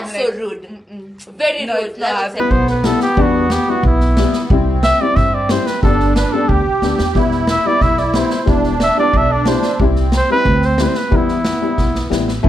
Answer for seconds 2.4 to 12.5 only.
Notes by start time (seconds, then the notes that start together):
Already playing: G3 B3 E4 B4
2.51 B1 C5, kick
2.67 B4, snare
2.84 G3 B3 E4 A4, snare
3.00 G4, snare
3.17 E2 G3 B3 D4, kick
3.22 F#4
3.50 G4, snare
3.69 G3 B3 E4 F#4
3.83 B1 E4, kick
4.00 snare
4.17 G3 B3 E4, snare
4.33 snare
4.44 B3
4.50 C2 G3 C4 E4, kick
4.83 E5, snare
5.01 G3 C4 E4 D5
5.16 G2 E5, kick, snare
5.34 D5
5.49 G3 C4 E4 C5, snare
5.66 B4, snare
5.83 G1 G3 B3 D4 A4, kick, snare
6.00 snare
6.16 B4, snare
6.32 G3 B3 D4 A4
6.49 D2 G4, kick
6.66 B1
6.82 D2 G3 B3 D4, snare
6.99 E2, snare
7.15 E1 G3 B3 E4, kick, snare
7.31 snare
7.47 E5, snare
7.65 G3 B3 E4 D5
7.81 B1 E5, kick, snare
7.97 D5, snare
8.14 G3 B3 E4 C5, snare
8.30 snare
8.46 E1 G3 B3 D4 E4, kick, snare
8.64 snare
8.80 E5, snare
8.97 G3 B3 E4 D5
9.13 B1 E5, kick
9.32 D5
9.46 G3 B3 E4 C5, snare
9.62 snare
9.79 C2 G3 C4 E4, kick
9.96 snare
10.12 snare
10.17 C5
10.30 G3 C4 E4 B4
10.45 D2, kick
10.62 C5, snare
10.78 G3 C4 E4, snare
10.83 B4
10.88 C5
10.94 B4, snare
11.06 A#3
11.11 E2 G3 B3 E4, kick
11.17 E4
11.28 snare
11.45 snare
11.62 G3 B3 E4
11.78 B1, kick, snare
11.95 snare
12.10 A1 G3 B3 E4, snare
12.28 snare
12.43 A1 A3 B3 C4 E4, kick